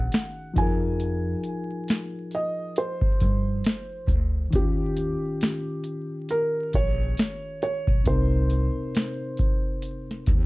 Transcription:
Already playing: D#3 C#4 D#4 F#4 G#4 F#5
0.12 snare, closed hi-hat, tambourine
0.54 F2 F3 D#4, kick, closed hi-hat
0.58 F4 G#4 G#5
0.62 A#4
1.00 closed hi-hat
1.44 closed hi-hat
1.88 snare, closed hi-hat, tambourine
2.31 D#5, closed hi-hat
2.76 C5, closed hi-hat
3.01 kick
3.20 G2, kick, closed hi-hat
3.64 snare, closed hi-hat, tambourine
4.07 D2, kick, closed hi-hat
4.51 D#2 D#3 C#4, kick, closed hi-hat
4.55 F4 G4
4.97 closed hi-hat
5.41 snare, closed hi-hat, tambourine
5.84 closed hi-hat
6.29 A#4, closed hi-hat
6.73 A#1 C#5, kick, closed hi-hat
7.17 snare, closed hi-hat, tambourine
7.62 C#5, closed hi-hat
7.87 B1, kick
8.04 C2 C3 C4 C5, kick, closed hi-hat
8.10 D#4 A#4
8.50 closed hi-hat
8.95 snare, closed hi-hat, tambourine
9.37 kick, closed hi-hat
9.82 closed hi-hat
10.11 snare
10.26 D#2, kick, closed hi-hat

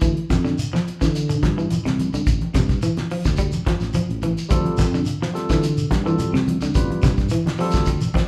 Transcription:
0.01 D2 E3, kick, closed hi-hat, shekere
0.17 closed hi-hat
0.30 F2, kick, snare, closed hi-hat, high conga, shekere
0.45 D3, snare, shekere
0.58 closed hi-hat, shekere
0.73 F3, snare, high conga
0.87 closed hi-hat, shekere
1.01 D3 E3, kick, snare, closed hi-hat, shekere
1.15 closed hi-hat, shekere
1.29 D3, closed hi-hat, shekere
1.42 G2, kick, snare, closed hi-hat, high conga
1.58 E3, shekere
1.70 closed hi-hat, high conga, shekere
1.85 C2 C3, snare, closed hi-hat
1.99 closed hi-hat, high conga, shekere
2.13 C2 D3, closed hi-hat, shekere
2.27 A1, kick, closed hi-hat, shekere
2.41 closed hi-hat, high conga
2.54 G2 C3, kick, snare, closed hi-hat, high conga, shekere
2.69 kick, snare, closed hi-hat, shekere
2.82 E3, closed hi-hat, shekere
2.97 snare, closed hi-hat, high conga
3.11 F3, open hi-hat, shekere
3.25 D2, kick, snare, closed hi-hat, shekere
3.37 G3, kick, closed hi-hat, shekere
3.52 closed hi-hat, high conga, shekere
3.66 F3, kick, snare, closed hi-hat, high conga
3.80 A1, snare, closed hi-hat, shekere
3.93 F3, closed hi-hat, high conga, shekere
4.09 A1, closed hi-hat
4.22 E3, closed hi-hat, high conga, shekere
4.37 closed hi-hat, shekere
4.49 D2 F3 G3 C4 F4 A4, kick, closed hi-hat, shekere
4.65 closed hi-hat, high conga
4.77 F2, kick, snare, closed hi-hat, high conga, shekere
4.94 D3, snare, shekere
5.05 closed hi-hat, shekere
5.22 F3, snare
5.33 G3 C4 F4 A4, snare, closed hi-hat, shekere
5.50 D3 E3, kick, snare, closed hi-hat, shekere
5.63 closed hi-hat, shekere
5.77 closed hi-hat, shekere
5.91 G2, kick, snare, closed hi-hat, high conga
6.03 E3 G3 C4 F4 A4, shekere
6.18 closed hi-hat, high conga, shekere
6.33 C2 C3, snare, closed hi-hat
6.47 closed hi-hat, high conga, shekere
6.61 C2 D3, snare, closed hi-hat, shekere
6.74 A1 G3 C4 F4 B4, kick, closed hi-hat, shekere
6.90 closed hi-hat, high conga
7.02 G2 C3, kick, snare, closed hi-hat, high conga, shekere
7.17 kick, snare, closed hi-hat, shekere
7.29 E3, closed hi-hat, shekere
7.46 snare, closed hi-hat, high conga
7.57 F3 G3 C4 F4 A4, snare, open hi-hat, shekere
7.71 D2, kick, snare, closed hi-hat, shekere
7.85 muted clean electric guitar stroke, kick, closed hi-hat, shekere
8.01 closed hi-hat, high conga, shekere
8.14 F3, kick, snare, closed hi-hat, high conga

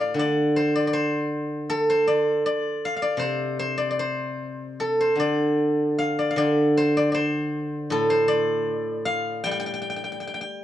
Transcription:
Already playing: A2 A4 C5 F5
0.00 D5
0.14 D3
0.19 D5
0.56 C5
0.75 D5
0.87 D5
0.93 C5
1.70 A4
1.90 C5
2.08 D5
2.46 D5
2.85 F5
2.96 F5
3.02 D5
3.17 C3 C5
3.59 C5
3.78 D5
3.91 D5
3.99 C5
4.80 A4
5.00 C5
5.16 D3
5.20 D5
5.99 F5
6.19 D5
6.31 F5
6.36 D3 D5
6.77 C5
6.97 D5
7.12 C5 D5
7.90 A2 A4
8.10 C5
8.28 D5
9.05 F5
9.44 G3 G5
9.51 G5
9.60 G5
9.66 G5
9.74 G5
9.82 G5
9.90 G5
9.96 G5
10.04 G5
10.12 G5
10.20 G5
10.27 G5
10.34 G5
10.41 G5

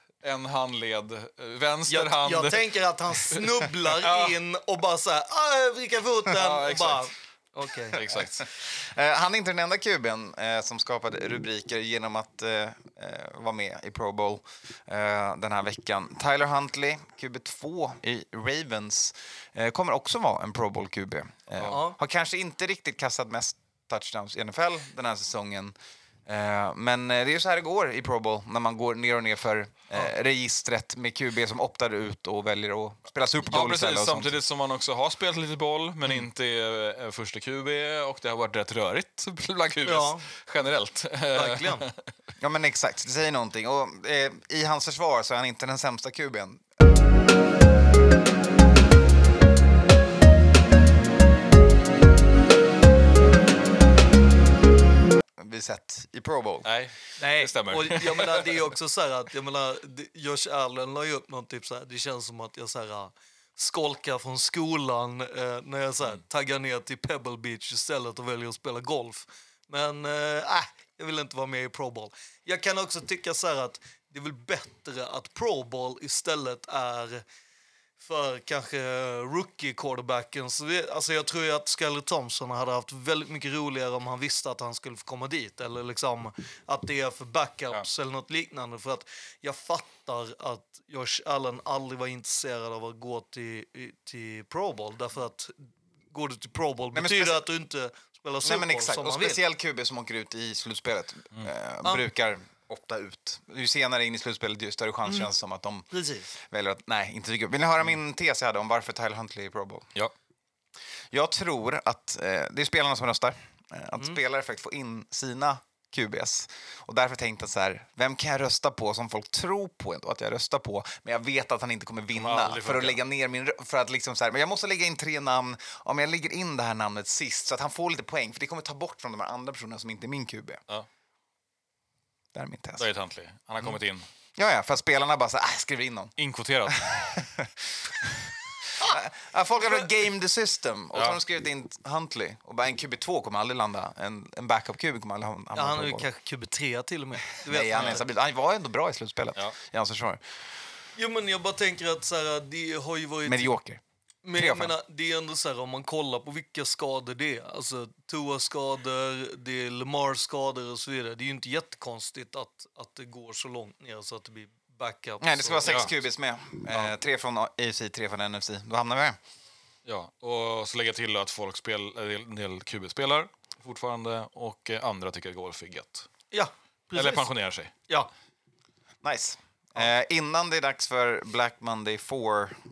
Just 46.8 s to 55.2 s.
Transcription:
Already playing: F#3 G#3 C#4 D#4 F#4
46.80 G#1 F#3 C#4 G#4 A#4, kick
46.96 closed hi-hat
47.28 A#4, snare, closed hi-hat
47.61 C#2 F3 C4 C#4 F4 C5, kick, closed hi-hat
47.94 G#4, closed hi-hat
48.11 F3 C#4 C5
48.26 snare, closed hi-hat
48.44 closed hi-hat
48.59 C2 F3 C#4 C5, closed hi-hat
48.76 snare
48.91 C#2 F3 G#3 A#3 C#4 A#4, kick, closed hi-hat
49.09 closed hi-hat
49.24 closed hi-hat
49.41 C#2 G#3 C#4 A#4 C#5, kick
49.57 closed hi-hat
49.89 C#5, kick, snare, closed hi-hat
50.22 D#2 F#3 C#4 D#4 F#4 C#5 D#5, kick, closed hi-hat
50.55 snare, closed hi-hat
50.72 D#2 F#3 D#4 C#5
50.87 closed hi-hat
51.04 closed hi-hat
51.20 C#2 F#3 D#4 C#5, closed hi-hat
51.52 G#1 G#3 D#4 F#4 G#4 C#5, kick, closed hi-hat
51.70 closed hi-hat
51.85 closed hi-hat
52.02 G#1 G#3 F#4 A#4 C#5, kick
52.18 closed hi-hat
52.50 A#4, snare, closed hi-hat
52.83 C#2 F3 C4 C#4 F4 C5, kick, closed hi-hat
53.15 G#4, closed hi-hat
53.33 F3 C#4 C5
53.48 snare, closed hi-hat
53.65 closed hi-hat
53.80 C2 F3 C#4 C5, closed hi-hat
53.98 snare
54.13 C#2 G#3 A#3 C#4 A#4, closed hi-hat
54.31 closed hi-hat
54.46 closed hi-hat
54.63 C#2 G#3 C#4 G#4 A#4
54.78 closed hi-hat
55.11 A#4, closed hi-hat

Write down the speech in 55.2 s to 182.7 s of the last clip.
vi sett i Pro Bowl. Nej, Nej, det stämmer. och jag menar, det är också så här att, jag menar, Josh Allen la ju upp någon typ så här, det känns som att jag så här, skolkar från skolan eh, när jag så här, taggar ner till Pebble Beach istället och väljer att spela golf. Men eh, äh, jag vill inte vara med i Pro Bowl. Jag kan också tycka så här att det är väl bättre att Pro Bowl istället är för kanske rookie quarterbacken. Så vi, alltså jag tror att Skyler Thompson hade haft väldigt mycket roligare om han visste att han skulle få komma dit. Eller liksom att det är för backups eller något liknande. För att jag fattar att Josh Allen aldrig var intresserad av att gå till, till Pro Bowl. Därför att går du till Pro Bowl men betyder att du inte spelar Nej, men exakt. som Och man vill. speciell QB som åker ut i slutspelet Mm. eh, brukar ofta ut. Ju senare in i slutspelet, ju större chans Mm. känns som att de Precis. väljer att nej, inte dyka upp. Vill ni höra min tes jag hade om varför Tyler Huntley är i Pro Bowl? Ja. Jag tror att eh, det är spelarna som röstar. Eh, att Mm. spelare faktiskt får in sina QBs. Och därför tänkte jag så här, vem kan jag rösta på som folk tror på ändå att jag röstar på, men jag vet att han inte kommer vinna för att lägga ner min för att liksom så här, men jag måste lägga in tre namn. Om jag lägger in det här namnet sist så att han får lite poäng, för det kommer ta bort från de här andra personerna som inte är min QB. Ja. Det är min tes. Där är Huntley. Han har kommit in. Ja, ja, för att spelarna bara så här, äh, skriver in någon. Inkvoterad. Ja, folk har väl game the system och så har de skrivit in Huntley och bara en QB2 kommer aldrig landa. En, en backup-QB kommer aldrig hamna Ja, han är ju kanske QB3 till och med. Det vet Nej, han, är stabil. han var ändå bra i slutspelet Ja. i hans försvar. Jo, men jag bara tänker att så här, det har ju varit... Medioker. Men jag menar, det är ändå så här, om man kollar på vilka skador det är. Alltså Tua-skador, det är Lamar-skador och så vidare. Det är ju inte jättekonstigt att, att det går så långt ner så att det blir backup. Nej, det ska vara sex Ja. QBs med. Eh, tre från AFC, tre från NFC. Då hamnar vi här. Ja, och så lägga till att folk spel, en del QB spelar fortfarande och andra tycker att golf är gött. Ja, precis. Eller pensionerar sig. Ja. Nice. Eh, innan det är dags för Black Monday 4,